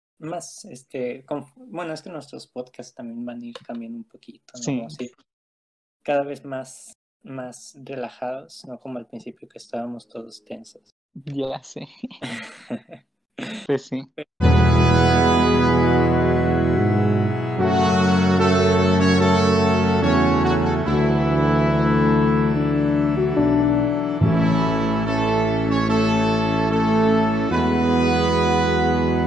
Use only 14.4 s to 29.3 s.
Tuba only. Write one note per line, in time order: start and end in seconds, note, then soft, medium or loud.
14.40 16.80 E2 loud
16.78 17.32 G#2 loud
17.59 20.04 F#2 loud
20.02 20.85 E2 medium
20.86 23.33 D2 medium
23.37 23.85 B1 medium
24.21 27.47 A1 medium
27.51 29.27 E2 medium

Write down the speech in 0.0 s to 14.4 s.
más, este, bueno, es que nuestros podcasts también van a ir cambiando un poquito, ¿no? Sí. Vamos a ir cada vez más, más relajados, no como al principio que estábamos todos tensos. ya sé. Pues sí.